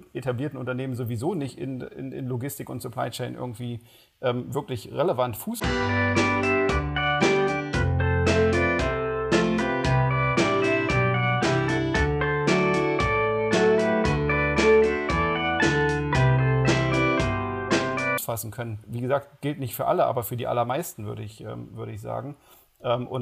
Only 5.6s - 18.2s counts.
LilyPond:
<<
  \new Staff \with { instrumentName = "Pedal steel guitar" } { \time 4/4 \key g \major \tempo 4 = 114 <g' b'>8 <b' d''>8 <b' d''>8 <c'' e''>8 <b' d''>8 <d'' fis''>8 <d'' g''>8. r16 | <f' b'>8 <a' c''>8 <c'' e''>8 <b' d''>8 <a' c''>4 <f' a'>8 <g' b'>8 | <g' b'>8 <b' d''>8 <g' d''>8 <c'' e''>8 <g' d''>8 <d'' fis''>8 <e' g'>8 <fis' a'>8 | <fis' a'>8 <a' c''>8 <a' d''>4 <a' d''>4 <fis' a'>8 <g' b'>8 |
<fis' b'>8 <b' d''>8 <a' d''>8 <c'' e''>8 <a' d''>8 <d'' fis''>8 <fis'' a''>8. r16 | <g' b'>8 <a' c''>8 <c'' e''>8 <b' d''>8 <g' c''>4 <g' c''>8 <b' d''>8 | }
  \new Staff \with { instrumentName = "Steel-string acoustic guitar" } { \time 4/4 \key g \major << { r4 <g b d' g'>4 r4 <g b d' g'>8 <d' g'>8 | r4 <f a c' f'>8 <c' f'>8 r4 <f a c' f'>8 <c' f'>8 | r4 <e g d' e'>8 <d' e'>8 r4 <e g d' e'>8 <d' e'>8 | r4 <fis a e' fis'>8 <e' fis'>8 r4 <fis a e' fis'>4 |
r4 <d a d' fis'>8 <d' fis'>8 r2 | r4 <e g c' e'>8 <c' e'>8 r2 | } \\ { g,2 d2 | f,2 c2 | c2 g,2 | d2 a,2 |
d2 e4 d4 | c2 b,4 c4 | } >> }
  \new Staff \with { instrumentName = "Upright bass" } { \clef bass \time 4/4 \key g \major g,,2 d,2 | f,,2 c,2 | c,4 a,,4 b,,4 c,4 | d,2 a,,2 |
d,2 e,4 d,4 | c,2 g,,2 | }
  \new DrumStaff \with { instrumentName = "Drums" } \drummode { \time 4/4 <cymc bd>4 <hh sn>8 hh8 <hh bd>4 <hh sn>8 hh8 | <hh bd>4 <hh sn>8 hh8 <hh bd>4 <hh sn>8 hh8 | <hh bd>4 <hh sn>8 hh8 <hh bd>4 <hh sn>8 hh8 | <hh bd>4 <hh sn>8 hh8 <hh bd>4 <hh sn>8 hh8 |
<hh bd>4 <hh sn>8 hh8 <hh bd>4 <hh sn>8 hh8 | <hh bd>4 <hh sn>8 hh8 <hh bd>4 <hh sn>8 hh8 | }
>>